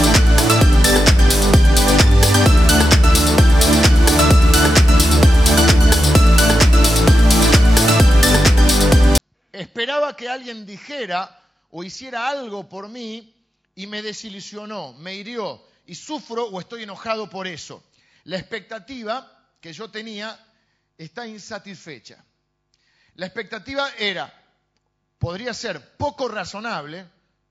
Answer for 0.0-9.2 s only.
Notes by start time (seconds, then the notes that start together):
Already playing: A1 E3 A3 D4 E4 D5 G5 G6
0.04 closed hi-hat, tambourine
0.15 A2 A3 D4 E4 D5 F#5 F#6, kick, clap, closed hi-hat, ride, tambourine
0.27 closed hi-hat
0.38 cross-stick, open hi-hat, ride, tambourine
0.50 A2 A3 D4 E4 D5 E5 E6, closed hi-hat, tambourine
0.61 G1 G3 B3 D4 G4 D5 G5 G6, kick, closed hi-hat, ride, tambourine
0.73 closed hi-hat
0.84 G1 B3 D4 G4 D5 A5 A6, open hi-hat, ride, tambourine
0.96 cross-stick, closed hi-hat, tambourine
1.07 kick, clap, closed hi-hat, ride, tambourine
1.19 G1 B3 D4 G4 D5 G5 G6, closed hi-hat
1.30 open hi-hat, ride, tambourine
1.42 closed hi-hat, tambourine
1.53 G1 B3 D4 G4 D5 G5 G6, kick, closed hi-hat, ride, tambourine
1.65 closed hi-hat
1.77 open hi-hat, ride, tambourine
1.88 closed hi-hat, tambourine
2.00 G2 B3 D4 G4 D5 A5 A6, kick, clap, closed hi-hat, ride, tambourine
2.11 closed hi-hat
2.23 cross-stick, open hi-hat, ride, tambourine
2.34 G2 B3 D4 G4 D5 G5 G6, closed hi-hat, tambourine
2.46 D2 E3 A3 D4 E4 D5 E5 E6, kick, closed hi-hat, ride, tambourine
2.57 closed hi-hat
2.69 D2 A3 D4 E4 D5 F#5 F#6, open hi-hat, ride, tambourine
2.80 cross-stick, closed hi-hat, tambourine
2.92 kick, clap, closed hi-hat, ride, tambourine
3.04 D2 A3 D4 E4 D5 E5 E6, closed hi-hat
3.15 open hi-hat, ride, tambourine
3.27 closed hi-hat, tambourine
3.38 D2 A3 D4 E4 D5 G5 G6, kick, closed hi-hat, ride, tambourine
3.50 closed hi-hat
3.61 open hi-hat, ride, tambourine
3.73 closed hi-hat, tambourine
3.84 D2 A3 D4 E4 D5 F#5 F#6, kick, clap, closed hi-hat, ride, tambourine
3.96 closed hi-hat
4.07 cross-stick, open hi-hat, ride, tambourine
4.19 D2 A3 D4 E4 D5 E5 E6, closed hi-hat, tambourine
4.30 D2 A3 D4 E4 D5 E5 E6, kick, closed hi-hat, ride, tambourine
4.42 closed hi-hat
4.54 D2 A3 D4 E4 D5 F#5 F#6, open hi-hat, ride, tambourine
4.65 cross-stick, closed hi-hat, tambourine
4.77 kick, clap, closed hi-hat, ride, tambourine
4.88 D2 A3 D4 E4 D5 E5 E6, closed hi-hat
5.00 open hi-hat, ride, tambourine
5.11 closed hi-hat, tambourine
5.23 D2 A3 D4 E4 D5 G5 G6, kick, closed hi-hat, ride, tambourine
5.34 closed hi-hat
5.46 open hi-hat, ride, tambourine
5.57 D2 A3 D4 E4 D5 F#5 F#6, closed hi-hat, tambourine
5.69 kick, clap, closed hi-hat, ride, tambourine
5.80 D2 A3 D4 E4 D5 F#5 F#6, closed hi-hat
5.92 cross-stick, open hi-hat, ride, tambourine
6.04 closed hi-hat, tambourine
6.15 A1 A3 D4 E4 D5 E5 E6, kick, closed hi-hat, ride, tambourine
6.27 closed hi-hat
6.38 A1 A3 D4 E4 D5 F#5 F#6, open hi-hat, ride, tambourine
6.50 cross-stick, closed hi-hat, tambourine
6.61 kick, clap, closed hi-hat, ride, tambourine
6.73 A1 A3 D4 E4 D5 E5 E6, closed hi-hat
6.84 open hi-hat, ride, tambourine
6.96 closed hi-hat, tambourine
7.07 A1 A3 D4 E4 D5 G5 G6, kick, closed hi-hat, ride, tambourine
7.19 closed hi-hat
7.31 open hi-hat, ride, tambourine
7.42 closed hi-hat, tambourine
7.54 A2 A3 D4 E4 D5 F#5 F#6, kick, clap, closed hi-hat, ride, tambourine
7.65 closed hi-hat
7.77 cross-stick, open hi-hat, ride, tambourine
7.88 A2 A3 D4 E4 D5 E5 E6, closed hi-hat, tambourine
8.00 G1 G3 B3 D4 G4 D5 G5 G6, kick, closed hi-hat, ride, tambourine
8.11 closed hi-hat
8.23 G1 B3 D4 G4 D5 A5 A6, open hi-hat, ride, tambourine
8.34 cross-stick, closed hi-hat, tambourine
8.46 kick, clap, closed hi-hat, ride, tambourine
8.57 G1 B3 D4 G4 D5 G5 G6, closed hi-hat
8.69 open hi-hat, ride, tambourine
8.81 closed hi-hat, tambourine
8.92 G1 B3 D4 G4 D5 G5 G6, kick, closed hi-hat, ride, tambourine
9.04 closed hi-hat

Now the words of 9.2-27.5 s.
esperaba que alguien dijera o hiciera algo por mí y me desilusionó, me hirió y sufro o estoy enojado por eso. La expectativa que yo tenía está insatisfecha. La expectativa era, podría ser poco razonable,